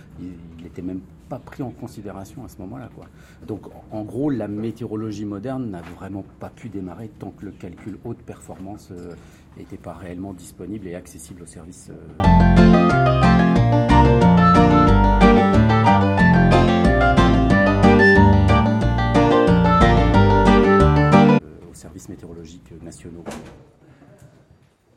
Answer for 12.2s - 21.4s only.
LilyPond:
<<
  \new Staff \with { instrumentName = "Mandolin" } { \time 4/4 \key g \minor \tempo 4 = 182 a''8 g''8 f''8 ees''8 f''8 ees''8 g''8 aes''8 | r4. c''8 bes'8 a'8 f'8 a'8 | bes'4. a'8 g'8 a'8 bes'8 b'8 | a''8 g''8 ees''8 cis''8 d''8 f''8 r4 |
d''8 ees''8 g''8 a''8 bes''4. r8 | r4. c''8 bes'8 a'8 f'8 a'8 | bes'4. a'8 g'8 a'8 bes'8 b'8 | }
  \new Staff \with { instrumentName = "Mandolin" } { \time 4/4 \key g \minor r4 <c' f' c'' a''>8 r4. <c' f' c'' a''>8 r8 | r4 <bes f' d'' bes''>8 r4. <bes f' d'' bes''>8 r8 | r4 <bes g' d'' g''>8 r4. <bes g' d'' g''>8 r8 | r4 <c' f' c'' a''>8 r4. <c' f' c'' a''>8 r8 |
r4 <bes g' d'' g''>8 r4. <bes g' d'' g''>8 r8 | r4 <bes f' d'' bes''>8 r4. <bes f' d'' bes''>8 r8 | r4 <bes g' d'' g''>8 r4. <bes g' d'' g''>8 r8 | }
  \new Staff \with { instrumentName = "Five-string banjo" } { \time 4/4 \key g \minor a8 f'8 c'8 g'8 f'8 c'8 g'8 f'8 | bes8 d'8 d'8 bes8 d'8 bes8 d'8 d'8 | d8 d'8 g'8 g8 d'8 g'8 d'8 d'8 | a8 f'8 c'8 g'8 f'8 c'8 g'8 f'8 |
g8 d'8 d'8 g8 d'8 g8 d'8 d'8 | d'8 g'8 d'8 g'8 d'8 d'8 g'8 bes8 | g8 d'8 g'8 g8 d'8 d'8 g8 d'8 | }
  \new Staff \with { instrumentName = "Steel-string acoustic guitar" } { \time 4/4 \key g \minor << { r4 <f a c' f'>8 <c' f'>8 r4 <f a c' f'>4 | r4 <d bes d' f'>8 <d' f'>8 r4 <d bes d' f'>4 | r4 <g bes d' g'>8 <d' g'>8 r2 | r4 <f a c' f'>4 r4 <f a c' f'>8 <c' f'>8 |
r4 <g bes d' g'>8 <d' g'>8 r2 | r4 <d bes d' f'>8 <d' f'>8 r4 <d bes d' f'>8 <d' f'>8 | r4 <g bes d' g'>8 <d' g'>8 r4 <g bes d' g'>4 | } \\ { f,2 c2 | bes,2 f,2 | g,2 a,4 g,4 | f,2 c2 |
g,2 g,4 a,4 | bes,2 f,2 | g,2 d2 | } >> }
  \new Staff \with { instrumentName = "Upright bass" } { \clef bass \time 4/4 \key g \minor f,,2 c,2 | bes,,4 c,4 bes,,4 a,,4 | g,,2 d,2 | f,,2 bes,,4 a,,4 |
g,,2 d,2 | bes,,2 bes,,4 a,,4 | g,,2 d,2 | }
>>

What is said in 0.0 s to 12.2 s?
il n'était même pas pris en considération à ce moment-là. Quoi. Donc en gros, la météorologie moderne n'a vraiment pas pu démarrer tant que le calcul haute performance n'était pas réellement disponible et accessible aux services,